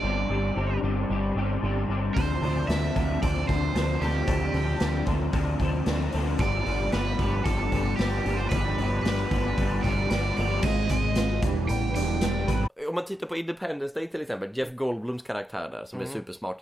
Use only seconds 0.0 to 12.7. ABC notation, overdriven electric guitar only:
X:1
M:4/4
L:1/16
Q:1/4=113
K:Gmix
V:1 name="Overdriven electric guitar"
d6 z8 z2 | c4 e4 d2 c4 G2- | G6 z8 z2 | d4 B4 A4 G3 c |
B4 B6 d2 d2 d2 | _e2 e4 z2 g2 g6 |]